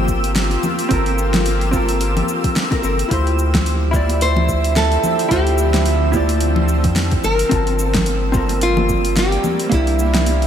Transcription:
Already playing: analog synth bass G1, ambient pad A#3 F4 G4, hollow-body jazz guitar C4 F4 A4 A#4, synth texture E6
0.08 kick, shaker
0.24 open hi-hat, shaker
0.36 snare, open hi-hat, shaker
0.51 open hi-hat
0.63 high conga, low conga, shaker
0.79 open hi-hat, shaker
0.89 analog synth bass G1, hollow-body jazz guitar C4 F4 A4, kick, open hi-hat, shaker
0.94 hollow-body jazz guitar A#4
1.06 open hi-hat
1.18 shaker
1.34 snare, open hi-hat, low conga, shaker
1.46 open hi-hat, shaker
1.61 open hi-hat
1.71 hollow-body jazz guitar C4 F4 A4, kick, muted conga, high conga, shaker
1.76 hollow-body jazz guitar A#4
1.89 open hi-hat, shaker
2.01 open hi-hat, shaker
2.17 open hi-hat, low conga
2.28 shaker
2.44 kick, open hi-hat, low conga, shaker
2.56 snare, open hi-hat, shaker
2.71 hollow-body jazz guitar C4 F4 A4 A#4, kick, open hi-hat
2.82 analog synth bass G1, hollow-body jazz guitar C4 F4 A4 A#4, shaker
2.99 open hi-hat, shaker
3.08 analog synth bass D2, ambient pad D3 F3 C4 E5, hollow-body jazz guitar E4 F4 G4, kick, open hi-hat, shaker
3.13 hollow-body jazz guitar C5
3.27 open hi-hat
3.39 shaker
3.54 kick, snare, open hi-hat, low conga, shaker
3.66 open hi-hat, shaker
3.91 hollow-body jazz guitar E4 F4 G4, kick, muted conga, shaker
3.96 hollow-body jazz guitar D5
4.09 open hi-hat, muted conga, shaker
4.21 nylon-string guitar C5, open hi-hat, shaker
4.36 high conga, low conga
4.49 kick, shaker
4.64 open hi-hat, shaker
4.76 nylon-string guitar A4, snare, open hi-hat, shaker
4.92 open hi-hat
5.04 high conga, low conga, shaker
5.19 open hi-hat, shaker
5.29 analog synth bass D2, hollow-body jazz guitar E4 F4 G4, nylon-string guitar G4, ambient pad A4, kick, open hi-hat, shaker
5.34 hollow-body jazz guitar C5
5.47 open hi-hat
5.58 shaker
5.74 snare, open hi-hat, low conga, shaker
5.86 open hi-hat, shaker
6.12 hollow-body jazz guitar E4 F4 G4, kick, muted conga, high conga, shaker
6.17 hollow-body jazz guitar D5
6.29 open hi-hat, shaker
6.39 nylon-string guitar F4, open hi-hat, shaker
6.56 low conga
6.68 shaker
6.84 analog synth bass F2, kick, open hi-hat, low conga, shaker
6.96 snare, open hi-hat, shaker
7.11 kick, open hi-hat
7.24 analog synth bass G1, ambient pad G3 A#3, nylon-string guitar A#4, shaker
7.39 open hi-hat, shaker
7.49 analog synth bass G1, hollow-body jazz guitar C4 F4 A5, kick, open hi-hat, shaker
7.54 hollow-body jazz guitar A#4
7.67 open hi-hat
7.79 shaker
7.94 kick, snare, open hi-hat, low conga, shaker
8.06 open hi-hat, shaker
8.16 nylon-string guitar A4
8.32 hollow-body jazz guitar C4 F4 A4, kick, muted conga, shaker
8.37 hollow-body jazz guitar A#4
8.49 open hi-hat, muted conga, shaker
8.61 nylon-string guitar F4, open hi-hat, shaker
8.77 high conga, low conga
8.89 kick, shaker
9.05 open hi-hat, shaker
9.17 nylon-string guitar G4, snare, open hi-hat, shaker
9.32 open hi-hat
9.44 high conga, low conga, shaker
9.60 open hi-hat, shaker
9.69 analog synth bass C2, ambient pad C3 E4, hollow-body jazz guitar A#3 D4 E4, kick, open hi-hat, shaker
9.74 nylon-string guitar E4, hollow-body jazz guitar G4
9.87 open hi-hat
9.99 high conga, shaker
10.14 snare, open hi-hat, low conga, shaker
10.26 open hi-hat, shaker
10.42 open hi-hat

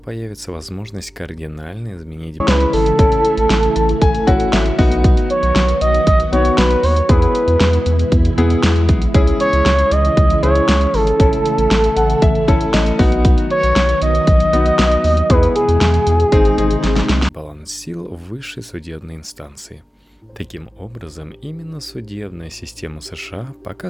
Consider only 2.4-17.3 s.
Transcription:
Already playing: string machine C#3 E3 G#3 E4, grand piano C#4 E4 G#4
2.48 analog synth bass C#2, analog synth lead B4, snare, closed hi-hat
2.61 closed hi-hat
2.73 analog synth bass G#1, analog synth lead A4, open hi-hat
2.86 closed hi-hat
2.99 analog synth bass A1, string machine A3, grand piano C#4 E4 A4, kick, closed hi-hat
3.12 closed hi-hat
3.25 closed hi-hat
3.38 analog synth bass A1, closed hi-hat
3.50 analog synth bass A1, snare, closed hi-hat
3.63 closed hi-hat
3.76 analog synth bass A1, grand piano A5, closed hi-hat
3.89 closed hi-hat
4.02 analog synth bass A1, grand piano G#5, kick, closed hi-hat
4.15 closed hi-hat
4.27 analog synth bass A1, grand piano C#4 E4 F#4 F#5, kick, closed hi-hat
4.40 closed hi-hat
4.53 analog synth bass A1, grand piano E5, snare, closed hi-hat
4.66 closed hi-hat
4.79 analog synth bass B1, string machine D#3 F#3 B3 F#4, grand piano B3 D#4 F#4 D#5, kick, open hi-hat
4.92 closed hi-hat
5.04 kick, closed hi-hat
5.17 closed hi-hat
5.30 analog synth lead C#5, closed hi-hat
5.43 analog synth bass B1, closed hi-hat
5.55 analog synth bass B1, snare, closed hi-hat
5.68 closed hi-hat
5.81 analog synth bass B1, analog synth lead D#5, closed hi-hat
5.94 closed hi-hat
6.07 analog synth bass B1, analog synth lead D#5, kick, closed hi-hat
6.20 closed hi-hat
6.32 analog synth bass B1, grand piano B3 D#4 F#4, analog synth lead C#5, closed hi-hat
6.45 closed hi-hat
6.58 analog synth bass B1, analog synth lead B4, snare, closed hi-hat
6.71 closed hi-hat
6.84 analog synth bass D#2, analog synth lead C#5, open hi-hat
6.97 closed hi-hat
7.09 analog synth bass E2, string machine B2 E3 G#3 E4, grand piano B3 E4 G#4, analog synth lead B4, kick, closed hi-hat
7.22 closed hi-hat
7.35 closed hi-hat
7.48 analog synth bass E2, closed hi-hat
7.61 analog synth bass E2, snare, closed hi-hat
7.73 closed hi-hat
7.86 analog synth bass E2, closed hi-hat
7.99 closed hi-hat
8.12 analog synth bass E2, kick, closed hi-hat
8.25 closed hi-hat
8.38 analog synth bass E2, grand piano B3 E4 G#4, closed hi-hat
8.50 closed hi-hat
8.63 analog synth bass E2, snare, closed hi-hat
8.76 closed hi-hat
8.89 analog synth bass B1, kick, closed hi-hat
9.02 closed hi-hat
9.14 analog synth bass C#2, string machine C#3 E4, grand piano C#4 E4 G#4, kick, closed hi-hat
9.27 closed hi-hat
9.40 analog synth lead C#5, closed hi-hat
9.53 analog synth bass C#2, closed hi-hat
9.66 analog synth bass C#2, snare, closed hi-hat
9.79 closed hi-hat
9.91 analog synth bass C#2, analog synth lead D#5, closed hi-hat
10.05 closed hi-hat
10.17 analog synth bass C#2, kick, closed hi-hat
10.30 closed hi-hat
10.43 analog synth bass C#2, grand piano C#4 E4 G#4, analog synth lead C#5, closed hi-hat
10.55 closed hi-hat
10.68 analog synth bass C#2, snare, closed hi-hat
10.81 closed hi-hat
10.94 analog synth bass G#1, analog synth lead A4, open hi-hat
11.07 closed hi-hat
11.20 analog synth bass A1, string machine E3 A3 E4, grand piano C#4 E4 A4, kick, closed hi-hat
11.33 closed hi-hat
11.45 closed hi-hat
11.58 analog synth bass A1, closed hi-hat
11.71 analog synth bass A1, snare, closed hi-hat
11.84 closed hi-hat
11.96 analog synth bass A1, grand piano F#5, closed hi-hat
12.10 closed hi-hat
12.22 analog synth bass A1, grand piano E5, kick, closed hi-hat
12.35 closed hi-hat
12.48 analog synth bass A1, grand piano C#4 E4 A4, kick, closed hi-hat
12.61 closed hi-hat
12.73 analog synth bass A1, grand piano D#5, snare, closed hi-hat
12.86 closed hi-hat
12.99 analog synth bass B1, string machine D#3 F#3 B3 F#4, grand piano B3 D#4 F#4, kick, open hi-hat
13.12 closed hi-hat
13.25 kick, closed hi-hat
13.38 closed hi-hat
13.50 analog synth lead C#5, closed hi-hat
13.63 analog synth bass B1, closed hi-hat
13.76 analog synth bass B1, snare, closed hi-hat
13.89 closed hi-hat
14.02 analog synth bass B1, analog synth lead D#5, closed hi-hat
14.15 closed hi-hat
14.27 analog synth bass B1, kick, closed hi-hat
14.40 closed hi-hat
14.53 analog synth bass B1, grand piano B3 D#4 F#4, closed hi-hat
14.66 closed hi-hat
14.79 analog synth bass B1, snare, closed hi-hat
14.91 closed hi-hat
15.04 analog synth bass D#2, open hi-hat
15.17 closed hi-hat
15.30 analog synth bass E2, string machine B2 E3 G#3 E4, grand piano B3 E4 G#4, analog synth lead B4, kick, closed hi-hat
15.43 closed hi-hat
15.56 analog synth lead G#4, closed hi-hat
15.68 analog synth bass E2, closed hi-hat
15.81 analog synth bass E2, snare, closed hi-hat
15.94 closed hi-hat
16.07 analog synth bass E2, closed hi-hat
16.20 closed hi-hat
16.32 analog synth bass G#1, string machine C3 D#3 G#3 D#4, grand piano C4 D#4 G#4, kick, closed hi-hat
16.45 closed hi-hat
16.58 analog synth bass G#1, grand piano C4 D#4 G#4, closed hi-hat
16.71 closed hi-hat
16.84 analog synth bass G#1, snare, closed hi-hat
16.96 snare, closed hi-hat
17.09 analog synth bass C2, snare, closed hi-hat
17.22 snare, closed hi-hat

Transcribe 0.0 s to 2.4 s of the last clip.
появится возможность кардинально изменить